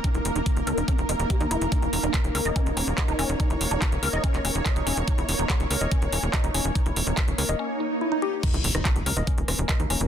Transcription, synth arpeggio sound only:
\new Staff \with { instrumentName = "Synth arpeggio sound" } { \time 4/4 \tempo 4 = 143 ees'16 fes'16 r16 ees'16 r8 bes'16 ees'16 des'16 r16 ees''16 r16 g'16 ees'16 fes'16 r16 | ees'16 fes'16 r16 ees'16 r8 bes'16 ees''16 des'16 r16 des'16 r16 ees''16 ees'16 des'16 r16 | ees'16 fes'16 r16 ees'16 r8 bes'16 ees''16 des'16 r16 des'16 r16 ees''16 ees'16 des'16 r16 | ees'16 fes'16 r16 ees'16 r8 bes'16 ees''16 des'16 r16 des'16 r16 ees''16 ees'16 des'16 r16 |
ees'16 fes'16 r16 ees'16 r8 bes'16 ees''16 des'16 r16 ees'16 r16 fes'16 ees'16 g'16 r16 | ees'16 fes'16 r16 ees'16 r8 bes'16 ees''16 des'16 r16 des'16 r16 ees''16 ees'16 des'16 r16 | }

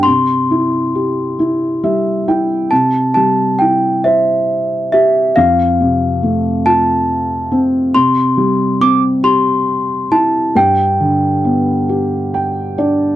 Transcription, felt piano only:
\new Staff \with { instrumentName = "Felt piano" } { \time 6/8 \key c \major \tempo 4. = 45 << { r2 e''8 g''8 | r2. | r2. | r2. |
r2 g''8 d''8 | } \\ { c8 e'8 g'8 e'8 g8 e'8 | c8 g8 e'8 c''4 g'8 | f,8 c8 a8 f'4 c'8 | c8 g8 c'8 g'4 e'8 |
g,8 d8 b8 g'4 d'8 | } >> }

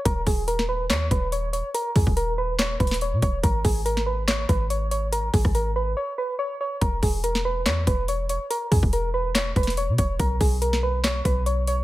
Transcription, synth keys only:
\new Staff \with { instrumentName = "Synth keys" } { \time 4/4 \key fes \lydian \tempo 4 = 142 bes'8 aes'8 bes'8 ces''8 des''8 ces''8 des''8 des''8 | bes'8 aes'8 bes'8 ces''8 des''8 ces''8 des''8 des''8 | bes'8 aes'8 bes'8 ces''8 des''8 ces''8 des''8 des''8 | bes'8 aes'8 bes'8 ces''8 des''8 ces''8 des''8 des''8 |
bes'8 aes'8 bes'8 b'8 des''8 b'8 des''8 des''8 | bes'8 aes'8 bes'8 b'8 des''8 b'8 des''8 des''8 | bes'8 aes'8 bes'8 b'8 cis''8 b'8 cis''8 cis''8 | }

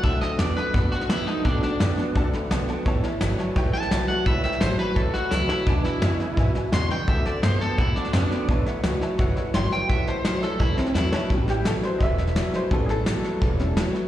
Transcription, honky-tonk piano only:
<<
  \new Staff \with { instrumentName = "Honky-tonk piano" } { \time 4/4 \key a \mixolydian \tempo 4 = 170 <d'' fis'' a''>8 <d'' fis'' a''>8 <d'' fis'' a''>8 <d'' fis'' a''>8 <d'' fis'' b''>8 <d'' fis'' a''>8 <d'' fis'' a''>8 <d'' fis'' a''>8 | <d'' fis'' a''>8 <d'' fis'' a''>8 <d'' fis'' a''>8 <d'' fis'' a''>8 <d'' fis'' a''>8 <d'' fis'' b''>8 <d'' fis'' a''>8 <d'' fis'' a''>8 | <cis'' e'' a''>8 <cis'' e'' a''>8 <cis'' e'' a''>8 <cis'' e'' a''>8 <cis'' e'' g''>8 <cis'' e'' fis''>8 <cis'' e'' g''>8 <cis'' e'' a''>8 | <cis'' e'' b''>8 <cis'' e'' g''>8 <cis'' e'' a''>8 <cis'' e'' a''>8 <cis'' e'' a''>8 <cis'' e'' fis''>8 <cis'' e'' a''>8 <cis'' e'' a''>8 |
<b' e'' gis''>8 <b' e'' b''>8 <b' e'' gis''>8 <b' e'' gis''>8 <b' e'' gis''>8 <b' e'' gis''>8 <b' e'' fis''>8 <b' e'' gis''>8 | <d'' fis'' a''>8 <d'' fis'' a''>8 <d'' fis'' a''>8 <d'' fis'' a''>8 <d'' fis'' a''>8 <d'' fis'' a''>8 <d'' fis'' a''>8 <d'' fis'' b''>8 | <cis'' e'' a''>8 <cis'' e'' fis''>8 <cis'' e'' fis''>8 <cis'' e'' a''>8 <cis'' e'' fis''>8 <cis'' e'' fis''>8 <cis'' e'' g''>8 <cis'' e'' a''>8 | <cis'' e'' fis''>8 <cis'' e'' a''>8 <cis'' e'' a''>8 <cis'' e'' a''>8 <cis'' e'' a''>8 <cis'' e'' a''>8 <cis'' e'' a''>8 <cis'' e'' a''>8 |
r8 g'8 a'8 c''8 <dis'' e''>4. c''8 | a'8 <gis' a'>2. r8 | }
  \new Staff \with { instrumentName = "Honky-tonk piano" } { \time 4/4 \key a \mixolydian r1 | r1 | r1 | r1 |
r1 | r1 | r1 | r1 |
<g b cis'>1 | <g b cis'>8 r2 <g b cis'>8 r4 | }
>>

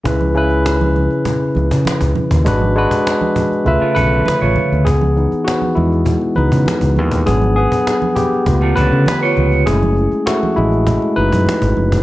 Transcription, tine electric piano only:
\new Staff \with { instrumentName = "Tine electric piano" } { \time 4/4 \key cis \minor \tempo 4 = 100 << { r1 | r2 r8 <d b'>4. | <b gis'>4 <b fis'>8 <gis e'>4 b'4. | gis'8 <b gis'>4 <b g'>4 <d b'>4. |
<cis' gis'>4 <a fis'>8 <gis e'>4 <dis' b'>4. | } \\ { <cis cis' e' b'>8 <cis cis' e' b'>2 r4. | <gis d' fis' b'>8 <gis d' fis' b'>4. <cis a eis' b' e''>2 | r8 <e b dis'>4. r8 <e b dis'>8 r4 | <fis b d'>8 r4. <a b eis'>4. r8 |
<gis a e'>4. r8 <gis a e'>8 r4. | } >> }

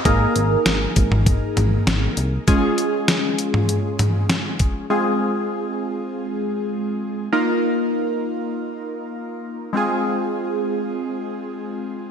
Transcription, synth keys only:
\new Staff \with { instrumentName = "Synth keys" } { \time 4/4 \key f \minor \tempo 4 = 99 <bes ees' aes' bes'>1 | <aes des' f' aes'>1 | <aes c' f' aes'>1 | <bes ees' f' bes'>1 |
<aes c' f' aes'>1 | }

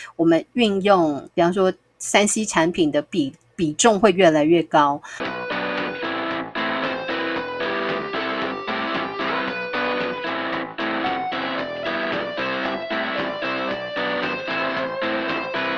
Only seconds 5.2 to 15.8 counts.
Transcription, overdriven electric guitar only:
\new Staff \with { instrumentName = "Overdriven electric guitar" } { \time 4/4 \key a \dorian \tempo 4 = 114 r8 <fis b d'>8 r8 <e c' e'>8 r8 <e c' e'>8 r8 <e c' e'>8 | r8 <g b e'>8 r8 <g c' e'>8 r8 <g c' e'>8 r8 <g c' e'>8 | r8 <fis b d'>8 r8 <e c' e'>8 r8 <e c' e'>8 r8 <e c' e'>8 | r8 <g b e'>8 r8 <g c' e'>8 r8 <g c' e'>8 r8 <g c' e'>8 |
r8 <fis b d'>8 r8 <e c' e'>8 r8 <e c' e'>8 r8 <e c' e'>8 | }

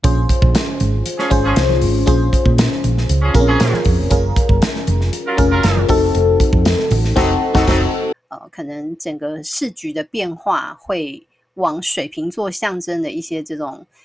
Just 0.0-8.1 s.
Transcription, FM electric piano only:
\new Staff \with { instrumentName = "FM electric piano" } { \time 4/4 \key bes \minor \tempo 4 = 118 <des' f' aes' c''>4. r4 <des' f' aes' c''>4 r8 | <des' f' aes' c''>4. r4 <c' des' f' aes' bes'>4 r8 | <des' f' aes' bes'>4. r4 <des' f' aes' bes'>4 <c' ees' ges' a'>8~ | <c' ees' ges' a'>4 r4 <c' ees' ges' a'>8 r16 <c' ees' ges' a'>16 <c' ees' ges' a'>8 r8 | }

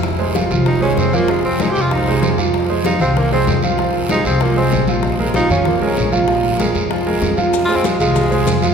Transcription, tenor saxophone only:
\new Staff \with { instrumentName = "Tenor saxophone" } { \time 4/4 \key f \minor \tempo 4 = 192 r2 ees'8 des'8 c'8 bes8 | aes8 c'8 \tuplet 3/2 { ees'8 g'8 f'8 } ees'4. r8 | r4 ees'8 c'8 bes8 c'4 r8 | r4 ees'8 c'8 bes8 c'4 r8 |
r4 ees'8 des'8 bes8 des'4 r8 | r1 | \tuplet 3/2 { r8 f'8 c'8 } aes8 aes2~ aes8 | }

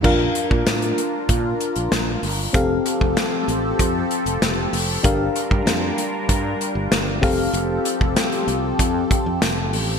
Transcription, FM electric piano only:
\new Staff \with { instrumentName = "FM electric piano" } { \time 4/4 \key f \major \tempo 4 = 96 <d' f' bes' f''>1 | <c' g' a' f''>1 | <d' g' bes' f''>2.~ <d' g' bes' f''>8 <c' g' a' f''>8~ | <c' g' a' f''>2.~ <c' g' a' f''>8 r8 | }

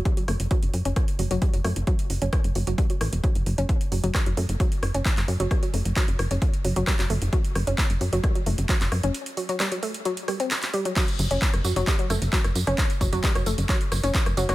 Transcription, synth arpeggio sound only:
\new Staff \with { instrumentName = "Synth arpeggio sound" } { \clef bass \time 4/4 \tempo 4 = 132 g16 fis16 a16 r16 fis16 r8 cis'16 r8 fis16 fis16 g16 fis16 a16 r16 | fis16 r8 cis'16 r8 fis16 fis16 g16 fis16 a16 r16 fis16 r8 cis'16 | r8 fis16 fis16 g16 fis16 a16 r16 fis16 r8 cis'16 r8 fis16 fis16 | g16 fis16 a16 r16 fis16 r8 cis'16 r8 fis16 fis16 g16 fis16 a16 r16 |
fis16 r8 cis'16 r8 fis16 fis16 g16 fis16 a16 r16 fis16 r8 cis'16 | r8 fis16 fis16 g16 fis16 a16 r16 fis16 r16 g16 bis16 r8 g16 fis16 | fis16 r8 cis'16 r8 fis16 fis16 g16 fis16 a16 r16 fis16 r8 cis'16 | r8 fis16 fis16 g16 fis16 a16 r16 fis16 r8 cis'16 r8 fis16 fis16 | }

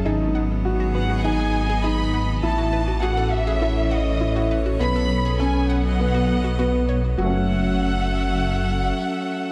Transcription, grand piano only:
\new Staff \with { instrumentName = "Grand piano" } { \time 4/4 \key fis \dorian \tempo 4 = 101 dis'4 fis'4 dis'4 dis'4 | e'4 fis'4 e'4 e'4 | b4 cis'4 b4 b4 | <fis a cis' fis'>1 | }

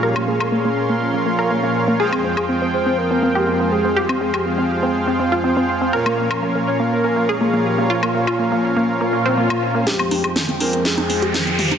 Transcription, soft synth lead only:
\new Staff \with { instrumentName = "Soft synth lead" } { \time 4/4 \key f \minor \tempo 4 = 122 g'8 aes'2 r4. | aes'4 r8 c''8 bes'4. aes'8 | g'8 aes'2 r4. | bes'4 r8 des''8 bes'8. aes'8. g'8 |
f'2.~ f'8 r8 | g'4 r8 bes'8 aes'4. g'8 | }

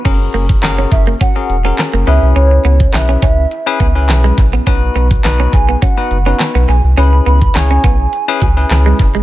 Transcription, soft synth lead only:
\new Staff \with { instrumentName = "Soft synth lead" } { \time 4/4 \key cis \dorian \tempo 4 = 104 r4. e''8 fis''4 r8 e''8 | cis''8 cis''8 e''2~ e''8 r8 | r4. gis''8 fis''4 r8 gis''8 | b''8 b''8 gis''2~ gis''8 r8 | }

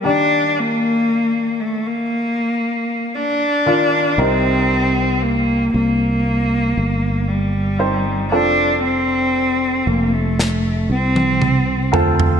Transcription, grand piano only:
<<
  \new Staff \with { instrumentName = "Grand piano" } { \time 4/4 \key ees \lydian \tempo 4 = 58 <bes d' g'>2 r4. <ees d' f'>8 | <c' ees' bes'>2 r4. <c' ees' c''>8 | <c' f' a'>2 r4. <c' f' a'>8 | }
  \new Staff \with { instrumentName = "Grand piano" } { \clef bass \time 4/4 \key ees \lydian ees4. r2 r8 | c4. r2 r8 | r1 | }
>>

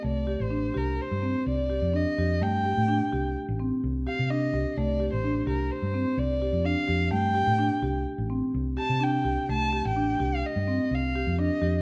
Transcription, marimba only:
\new Staff \with { instrumentName = "Marimba" } { \time 5/4 \key c \dorian \tempo 4 = 127 a8 g'8 d'8 g'4 c'4 g'8 d'8 g'8 | a8 g'8 d'8 g'4 c'4 g'8 d'8 g'8 | a8 g'8 d'8 g'4 c'4 g'8 d'8 g'8 | a8 g'8 d'8 g'4 c'4 g'8 d'8 g'8 |
a8 g'8 d'8 g'4 c'4 g'8 d'8 g'8 | }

